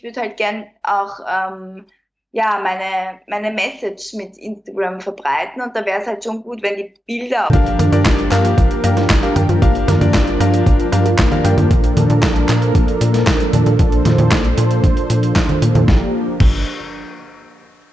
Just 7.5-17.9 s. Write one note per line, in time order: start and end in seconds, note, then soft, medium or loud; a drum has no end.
7.53 7.77 G1 loud
7.53 7.60 F3 medium
7.53 15.84 F3 medium
7.53 15.84 A#3 medium
7.53 15.84 D4 medium
7.53 7.89 D4 medium
7.53 9.60 G4 medium
7.53 7.89 G4 medium
7.53 11.67 A#4 medium
7.53 7.89 A#4 medium
7.53 7.89 F5 loud
7.53 kick loud
7.53 closed hi-hat medium
7.66 closed hi-hat soft
7.79 7.91 G2 medium
7.79 7.91 A#3 loud
7.79 closed hi-hat medium
7.79 high conga medium
7.92 8.04 G2 loud
7.92 8.04 F3 medium
7.92 8.29 D4 medium
7.92 8.29 G4 medium
7.92 8.29 A#4 medium
7.92 8.29 D5 loud
7.92 closed hi-hat soft
8.05 8.29 G1 medium
8.05 8.12 F3 medium
8.05 kick loud
8.05 snare loud
8.05 clap medium
8.05 closed hi-hat medium
8.19 closed hi-hat soft
8.31 8.55 G2 loud
8.31 8.43 A#3 loud
8.31 8.81 D4 medium
8.31 8.81 G4 medium
8.31 8.81 A#4 medium
8.31 8.81 F5 loud
8.31 clap medium
8.31 closed hi-hat medium
8.45 8.56 F3 medium
8.45 closed hi-hat soft
8.58 8.69 G1 medium
8.58 8.65 F3 medium
8.58 kick loud
8.58 closed hi-hat medium
8.71 closed hi-hat soft
8.84 9.07 G2 medium
8.84 8.95 A#3 loud
8.84 8.98 D4 medium
8.84 8.98 G4 medium
8.84 8.98 A#4 medium
8.84 8.98 F5 medium
8.84 closed hi-hat medium
8.97 9.08 F3 medium
8.97 snare soft
8.97 closed hi-hat soft
9.10 9.22 G1 medium
9.10 9.17 F3 medium
9.10 kick loud
9.10 snare loud
9.10 clap medium
9.10 closed hi-hat medium
9.23 9.34 D4 medium
9.23 9.34 G4 medium
9.23 9.34 A#4 medium
9.23 9.34 F5 medium
9.23 closed hi-hat soft
9.36 9.48 G2 medium
9.36 9.47 A#3 medium
9.36 9.59 D4 medium
9.36 9.59 G4 medium
9.36 9.59 A#4 medium
9.36 9.59 G5 medium
9.36 closed hi-hat medium
9.36 high conga medium
9.49 9.61 G2 medium
9.49 9.61 F3 medium
9.49 closed hi-hat soft
9.62 9.85 G1 loud
9.62 9.69 F3 medium
9.62 9.98 D4 medium
9.62 11.69 F4 medium
9.62 9.98 G4 medium
9.62 9.98 A#4 medium
9.62 9.98 F5 loud
9.62 kick loud
9.62 closed hi-hat medium
9.75 closed hi-hat soft
9.88 10.00 G2 medium
9.88 10.00 A#3 loud
9.88 snare soft
9.88 closed hi-hat medium
9.88 high conga medium
10.01 10.13 G2 loud
10.01 10.13 F3 medium
10.01 10.37 D4 medium
10.01 10.37 G4 medium
10.01 10.37 A#4 medium
10.01 10.37 D5 loud
10.01 closed hi-hat soft
10.01 high conga medium
10.14 10.38 G1 medium
10.14 10.21 F3 medium
10.14 kick loud
10.14 snare loud
10.14 clap medium
10.14 closed hi-hat medium
10.27 closed hi-hat soft
10.40 10.63 G2 loud
10.40 10.52 A#3 loud
10.40 10.89 D4 loud
10.40 10.89 G4 medium
10.40 10.89 A#4 medium
10.40 10.89 F5 loud
10.40 closed hi-hat medium
10.53 10.65 F3 medium
10.53 closed hi-hat soft
10.66 10.78 G1 medium
10.66 10.73 F3 medium
10.66 kick loud
10.66 closed hi-hat medium
10.80 closed hi-hat soft
10.92 11.16 G2 medium
10.92 11.04 A#3 loud
10.92 11.07 D4 medium
10.92 11.07 G4 medium
10.92 11.07 A#4 medium
10.92 11.07 F5 loud
10.92 closed hi-hat medium
11.05 11.17 F3 medium
11.05 closed hi-hat soft
11.18 11.30 G1 medium
11.18 11.25 F3 medium
11.18 kick loud
11.18 snare loud
11.18 clap medium
11.18 closed hi-hat medium
11.32 11.43 D4 medium
11.32 11.43 G4 medium
11.32 11.43 A#4 medium
11.32 11.43 F5 loud
11.32 closed hi-hat soft
11.32 high conga medium
11.44 11.56 G2 medium
11.44 11.56 A#3 loud
11.44 11.68 D4 medium
11.44 11.68 G4 medium
11.44 11.68 A#4 medium
11.44 11.68 G5 medium
11.44 closed hi-hat medium
11.58 11.69 G2 medium
11.58 11.69 F3 medium
11.58 closed hi-hat soft
11.58 high conga medium
11.71 11.94 A#1 loud
11.71 15.84 A4 medium
11.71 13.77 A#4 medium
11.71 kick loud
11.71 closed hi-hat medium
11.84 closed hi-hat soft
11.97 12.08 A#2 medium
11.97 closed hi-hat medium
11.97 high conga medium
12.10 12.21 A#2 loud
12.10 closed hi-hat soft
12.23 12.46 A#1 medium
12.23 kick loud
12.23 snare loud
12.23 clap medium
12.23 closed hi-hat medium
12.36 closed hi-hat soft
12.49 12.72 A#2 loud
12.49 clap medium
12.49 closed hi-hat medium
12.62 closed hi-hat soft
12.75 12.87 A#1 medium
12.75 kick loud
12.75 closed hi-hat medium
12.88 closed hi-hat soft
13.01 13.24 A#2 medium
13.01 closed hi-hat medium
13.14 snare soft
13.14 closed hi-hat soft
13.27 13.39 A#1 medium
13.27 kick loud
13.27 snare loud
13.27 clap medium
13.27 closed hi-hat medium
13.40 closed hi-hat soft
13.53 13.65 A#2 medium
13.53 closed hi-hat medium
13.53 high conga medium
13.66 13.78 A#2 medium
13.66 closed hi-hat soft
13.79 14.03 A#1 loud
13.79 15.86 C5 medium
13.79 kick loud
13.79 closed hi-hat medium
13.92 closed hi-hat soft
14.05 14.17 A#2 medium
14.05 snare soft
14.05 closed hi-hat medium
14.05 high conga medium
14.18 14.30 A#2 loud
14.18 closed hi-hat soft
14.18 high conga medium
14.32 14.55 A#1 medium
14.32 kick loud
14.32 snare loud
14.32 clap medium
14.32 closed hi-hat medium
14.45 closed hi-hat soft
14.58 14.81 A#2 loud
14.58 closed hi-hat medium
14.71 closed hi-hat soft
14.84 14.95 A#1 medium
14.84 kick loud
14.84 closed hi-hat medium
14.97 closed hi-hat soft
15.10 15.33 A#2 medium
15.10 closed hi-hat medium
15.23 closed hi-hat soft
15.36 15.48 A#1 medium
15.36 kick loud
15.36 snare loud
15.36 clap medium
15.36 closed hi-hat medium
15.49 closed hi-hat soft
15.49 high conga medium
15.62 15.74 A#2 medium
15.62 closed hi-hat medium
15.75 15.87 A#2 loud
15.75 closed hi-hat soft
15.75 high conga medium
15.88 16.03 G1 loud
15.88 16.12 F3 medium
15.88 16.12 A#3 medium
15.88 16.12 D4 medium
15.88 16.12 G4 medium
15.88 16.12 A#4 medium
15.88 kick loud
15.88 snare medium
16.40 16.65 G1 medium
16.40 kick loud
16.40 crash medium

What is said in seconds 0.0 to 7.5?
würde halt gern auch ähm, ja meine meine Message mit Instagram verbreiten und da wäre es halt schon gut, wenn die Bilder